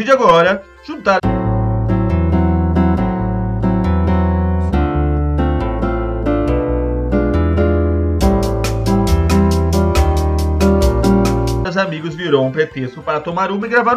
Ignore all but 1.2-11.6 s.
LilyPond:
<<
  \new Staff \with { instrumentName = "Nylon-string guitar" } { \time 4/4 \key a \minor \tempo 4 = 138 << { <fis c' e'>4. <fis c' e'>4 <fis c' e'>4 <fis c' e'>8 | <fis c' e'>4. <fis c' e'>4 <fis c' e'>4. | <a c' f'>4 r8 <a c' f'>4 <a c' f'>4 <a d' f'>8~ | <a d' f'>4. <gis d' f'>4 <gis d' f'>4. |
<g c' e'>4. <g c' e'>4 <g c' e'>4 <g cis' f'>8~ | <g cis' f'>4. <g cis' eis'>4 <g cis' eis'>4. | } \\ { a,2 e2 | a,2 e2 | d2 a,2 | b,2 e2 |
a,2 e2 | dis2 ais,2 | } >> }
  \new Staff \with { instrumentName = "Fingered electric bass" } { \clef bass \time 4/4 \key a \minor a,,16 r16 a,,4. e,2 | a,,16 r16 a,,4. e,2 | d,16 r16 d,4. a,,2 | b,,16 r16 b,,4. e,2 |
a,,2 e,2 | dis,2 ais,,2 | }
  \new DrumStaff \with { instrumentName = "Drums" } \drummode { \time 4/4 r4 r4 r4 r4 | r4 r4 r4 r4 | r4 r4 r4 r4 | r4 r4 r4 r4 |
<hh bd>8 hh8 <hh ss>8 hh8 <hh bd>8 <hh ss>8 hh8 hh8 | <hh bd ss>8 hh8 hh8 <hh ss>8 <hh bd>8 hh8 <hh ss>8 hh8 | }
>>